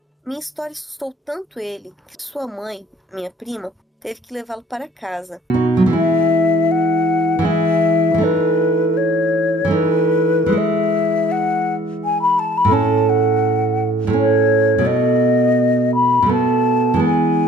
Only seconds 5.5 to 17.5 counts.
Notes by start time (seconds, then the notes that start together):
Already playing: B2 F#4
5.54 D#4
5.77 F#3
5.86 E3 G#3
5.93 E4 E5
6.71 F#5
7.39 E3 G#3
7.45 E4 E5
8.14 E3 A3
8.21 D#4 B4
8.97 C#5
9.65 E3 A3
9.71 D#4 B4
10.46 E3 G#3
10.53 E4
10.58 E5
11.32 F#5
12.04 G#5
12.22 B5
12.39 A5
12.57 B5
12.65 A2 A3
12.71 C#4 A5
13.09 F#5
14.07 A2 A3
14.13 C#4 C#5
14.78 B2 A3
14.85 B3 D#5
15.95 B5
16.22 B2 A3
16.29 B3 A5
16.94 E3 G#3
16.99 B3
17.04 G#5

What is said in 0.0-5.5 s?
Minha história assustou tanto ele que sua mãe, minha prima, teve que levá-lo para casa